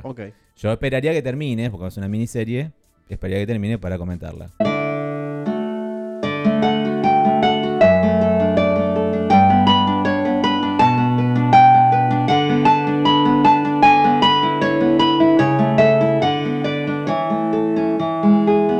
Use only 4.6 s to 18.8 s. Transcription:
\new Staff \with { instrumentName = "Nylon-string guitar" } { \time 2/4 \key d \major \tempo 4 = 78 << { d''4. r8 | d''8 fis''8 g''8 fis''8 | e''4 d''4 | g''8 b''8 cis''8 b''8 |
a''4 g''4 | \key a \major fis''8 a''8 b''8 a''8 | gis''8 b''8 cis''8 b''8 | cis''8 e''8 fis''8 d''8 |
cis''4. r8 | } \\ { d4 <a fis'>4 | d16 a16 a'16 fis'8 a16 a'16 fis'16 | fis,16 a16 a'16 d'8 a16 a'16 d'16 | g,16 b16 b'16 d'8 b16 b'16 d'16 |
b,16 b16 b'16 d'8 b16 b'16 d'16 | d16 b16 b'16 d'8 b16 b'16 d'16 | d16 b16 b'16 e'8 b16 b'16 e'16 | cis16 a16 a'16 e'16 d16 b16 b'16 d'16 |
e16 a16 a'16 cis'16 e16 gis16 gis'16 b16 | } >> }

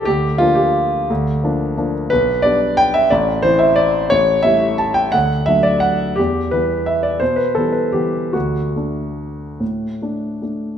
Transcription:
<<
  \new Staff \with { instrumentName = "Grand piano" } { \time 3/4 \key bes \mixolydian \tempo 4 = 174 g'4 f'8 g'4.~ | g'2~ g'8 r8 | \key d \mixolydian b'4 d''4 g''8 e''8 | d''4 c''8 e''8 d''4 |
cis''4 e''4 a''8 g''8 | fis''4 e''8 d''8 fis''4 | g'4 b'4 e''8 d''8 | c''8 b'8 a'8 b'8 g'4 |
fis'2.~ | fis'2 r4 | }
  \new Staff \with { instrumentName = "Grand piano" } { \clef bass \time 3/4 \key bes \mixolydian d,4 <f bes d'>2 | d,4 <f bes d'>4 <f bes d'>4 | \key d \mixolydian b,,4 <g b d'>2 | a,,4 <e c' e'>2 |
a,,4 <g a e'>2 | d,4 <fis a d'>2 | e,4 <e g b>2 | b,4 <e g b>4 <e g b>4 |
d,4 <a d'>2 | a,4 <a d'>4 <a d'>4 | }
>>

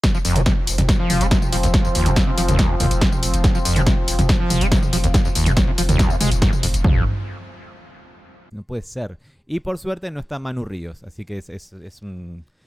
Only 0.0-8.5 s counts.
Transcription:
<<
  \new Staff \with { instrumentName = "Synth drone" } { \clef bass \time 4/4 \key f \minor \tempo 4 = 141 <f c'>1~ | <f c'>1~ | <f c'>1~ | <f c'>1 |
r1 | }
  \new Staff \with { instrumentName = "Acid bass" } { \clef bass \time 4/4 \key f \minor f,16 f16 f,16 aes16 c16 r8 f,16 f,16 f8 aes16 c16 r16 f16 ees,16 | f,16 f,16 ees,16 g,16 ees,16 c16 f16 ees,8 f,16 ees,16 r16 c16 r8. | f,16 f16 f,16 aes16 c16 r8 f,16 f,16 f8 aes16 c16 r16 f16 ees,16 | f,16 f,16 ees,16 g,16 ees,16 c16 f16 ees,8 f,16 aes16 r16 aes,16 r16 f,16 r16 |
f,8 r2. r8 | }
  \new Staff \with { instrumentName = "Sub bass" } { \clef bass \time 4/4 \key f \minor r8 f,,16 f,,16 r8 f,,16 f,,16 r8 f,,16 f,,16 r8 f,,16 f,,16 | r8 f,,16 f,,16 r8 f,,16 f,,16 r8 f,,16 f,,16 r8 f,,16 f,,16 | r8 f,,16 f,,16 r8 f,,16 f,,16 r8 f,,16 f,,16 r8 f,,16 f,,16 | r8 f,,16 f,,16 r8 f,,16 f,,16 r8 f,,16 f,,16 r8 f,,16 f,,16 |
f,,8 r2. r8 | }
  \new DrumStaff \with { instrumentName = "Drums" } \drummode { \time 4/4 <hh bd sn tamb>16 tamb16 <hho tamb>16 <hh tamb toml>16 <hh bd sn tamb>8 <hho tamb>16 <hh tamb toml>16 <hh bd sn tamb>8 <hho tamb toml>16 <hh tamb>16 <hh bd sn tamb>16 <tamb toml>16 <hho tamb>16 <hh tamb>16 | <hh bd sn tamb>16 tamb16 <hho tamb>16 <hh tamb toml>16 <hh bd sn tamb>8 <hho tamb>16 <hh tamb toml>16 <hh bd sn tamb>8 <hho tamb toml>16 <hh tamb>16 <hh bd sn tamb>16 <tamb toml>16 <hho tamb>16 <hh tamb>16 | <hh bd sn tamb>16 tamb16 <hho tamb>16 <hh tamb toml>16 <hh bd sn tamb>8 <hho tamb>16 <hh tamb toml>16 <hh bd sn tamb>8 <hho tamb toml>16 <hh tamb>16 <hh bd sn tamb>16 <tamb toml>16 <hho tamb>16 <hh tamb>16 | <hh bd sn tamb>16 tamb16 <hho tamb>16 <hh tamb toml>16 <hh bd sn tamb>8 <hho tamb>16 <hh tamb toml>16 <hh bd sn tamb>16 tamb16 <hho tamb toml>16 <hh tamb>16 <hh bd sn tamb>16 <tamb toml>16 <hho tamb>16 <hh tamb>16 |
<bd tomfh>4 r4 r4 r4 | }
>>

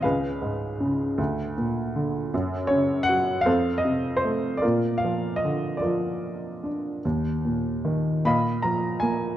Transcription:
<<
  \new Staff \with { instrumentName = "Upright piano" } { \time 6/8 \key bes \phrygian \tempo 4. = 52 << { f''2 r4 | r8 des''8 ges''8 f''8 ees''8 c''8 | d''8 f''8 ees''8 d''4 r8 | r4. ces'''8 bes''8 aes''8 | } \\ { <aes' ces''>2 r4 | r4. <a' c''>4. | <f' bes'>4. <f' bes'>4. | r4. <ees'' f''>4. | } >> }
  \new Staff \with { instrumentName = "Upright piano" } { \clef bass \time 6/8 \key bes \phrygian des,8 aes,8 des8 d,8 bes,8 d8 | ges,8 des8 ges8 f,8 c8 a8 | bes,8 f8 d8 f4 d'8 | ees,8 bes,8 ees8 bes,8 f8 bes8 | }
>>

